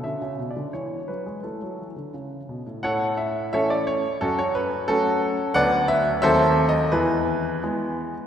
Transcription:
<<
  \new Staff \with { instrumentName = "Grand piano" } { \time 2/4 \key a \major \tempo 4 = 87 << { \tuplet 3/2 { e''4 d''8 } cis''8 b'8 | a'4 r4 | fis''8 e''8 e''16 d''16 cis''8 | a'16 cis''16 b'8 a'4 |
fis''8 e''8 \tuplet 3/2 { e''4 dis''8 } | b'4 r4 | } \\ { fis'4 r4 | e'2 | <a' cis''>8 r8 <a' cis''>16 r8. | <cis' fis'>16 r8. <cis' fis'>4 |
<b' d''>8 r8 <a' bis'>8 r8 | <e' gis'>4 r4 | } >> }
  \new Staff \with { instrumentName = "Grand piano" } { \clef bass \time 2/4 \key a \major d16 cis16 b,16 d16 e8 fis16 gis16 | a16 fis16 e16 d16 cis8 b,16 a,16 | a,4 <e a cis'>4 | fis,4 <fis a>4 |
<d, fis b d'>4 <dis, fis a bis>4 | e,4 <e gis b>4 | }
>>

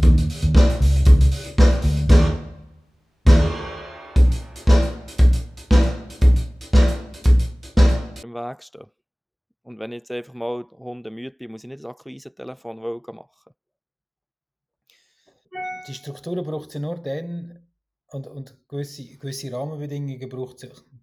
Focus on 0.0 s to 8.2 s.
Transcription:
<<
  \new Staff \with { instrumentName = "Fingered electric bass" } { \clef bass \time 4/4 \key des \major \tempo 4 = 116 ees,8 r16 ees,16 r8 des,8 des,8 r4 d,8 | ees,8 r4. r16 ees,8 r4 r16 | r1 | r1 | }
  \new DrumStaff \with { instrumentName = "Drums" } \drummode { \time 4/4 <hh bd>16 hh16 hho16 hh16 <bd sn>16 hh16 hho16 hh16 <hh bd>16 hh16 hho16 hh16 <bd sn>16 hh16 hho16 hh16 | <cymc bd sn>4 r4 r16 <cymc bd sn>8. r4 | <hh bd>16 hh8 hh16 <bd sn>16 hh8 hh16 <hh bd>16 hh8 hh16 <bd sn>16 hh8 hh16 | <hh bd>16 hh8 hh16 <bd sn>16 hh8 hh16 <hh bd>16 hh8 hh16 <bd sn>16 hh8 hh16 | }
>>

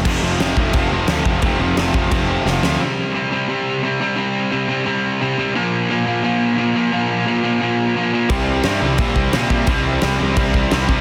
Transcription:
<<
  \new Staff \with { instrumentName = "Overdriven electric guitar" } { \clef bass \time 4/4 \key c \mixolydian \tempo 4 = 174 <f, c f a c'>2 <f, c f a c'>2 | <f, c f a c'>2 <f, c f a c'>2 | r1 | r1 |
r1 | r1 | <c g c' e'>4 <c g c' e'>8 <c g c' e'>8 <c g c' e'>4 <c g c' e'>8 <c g c' e'>8 | <c g c' e'>4 <c g c' e'>8 <c g c' e'>8 <c g c' e'>4 <c g c' e'>8 <c g c' e'>8 | }
  \new Staff \with { instrumentName = "Distorted electric guitar" } { \clef bass \time 4/4 \key c \mixolydian <f, c f>8 <f, c f>8 <f, c f>8 <f, c f>8 <f, c f>8 <f, c f>8 <f, c f>8 <f, c f>8 | <f, c f>8 <f, c f>8 <f, c f>8 <f, c f>8 <f, c f>8 <f, c f>8 <f, c f>8 <f, c f>8 | <c g c'>4 <c g c'>8 <c g c'>8 <c g c'>4 <c g c'>8 <c g c'>8 | <c g c'>4 <c g c'>8 <c g c'>8 <c g c'>4 <c g c'>8 <c g c'>8 |
<bes, f bes>4 <bes, f bes>8 <bes, f bes>8 <bes, f bes>4 <bes, f bes>8 <bes, f bes>8 | <bes, f bes>4 <bes, f bes>8 <bes, f bes>8 <bes, f bes>4 <bes, f bes>8 <bes, f bes>8 | <c g c'>4 <c g c'>8 <c g c'>8 <c g c'>4 <c g c'>8 <c g c'>8 | <c g c'>4 <c g c'>8 <c g c'>8 <c g c'>4 <c g c'>8 <c g c'>8 | }
  \new Staff \with { instrumentName = "Distorted electric guitar" } { \clef bass \time 4/4 \key c \mixolydian <f, c f>8 <f, c f>8 <f, c f>8 <f, c f>8 <f, c f>8 <f, c f>8 <f, c f>8 <f, c f>8 | <f, c f>8 <f, c f>8 <f, c f>8 <f, c f>8 <f, c f>8 <f, c f>8 <f, c f>8 <f, c f>8 | r1 | r1 |
r1 | r1 | <c g c'>4 <c g c'>8 <c g c'>8 <c g c'>4 <c g c'>8 <c g c'>8 | <c g c'>4 <c g c'>8 <c g c'>8 <c g c'>4 <c g c'>8 <c g c'>8 | }
  \new Staff \with { instrumentName = "Picked electric bass" } { \clef bass \time 4/4 \key c \mixolydian f,,8 f,,8 f,,8 f,,8 f,,8 f,,8 d,8 f,,8 | f,,8 f,,8 f,,8 f,,8 f,,4 f,,8 d,8 | r1 | r1 |
r1 | r1 | c,4 g,8 c,8 bes,8 c,8 bes,8 bes,8 | c,4 c,8 c,8 c,4 c,8 c,8 | }
  \new DrumStaff \with { instrumentName = "Drums" } \drummode { \time 4/4 <cymc bd>4 <cymc sn>8 bd8 <cymc bd>4 <cymc sn>8 bd8 | <cymc bd>4 <cymc sn>8 bd8 <cymc bd>4 sn8 sn8 | r4 r4 r4 r4 | r4 r4 r4 r4 |
r4 r4 r4 r4 | r4 r4 r4 r4 | <cymc bd>4 <cymc sn>4 <cymc bd>8 bd8 <cymc sn>8 bd8 | <cymc bd>4 <cymc sn>4 <cymc bd>8 bd8 <cymc sn>8 bd8 | }
>>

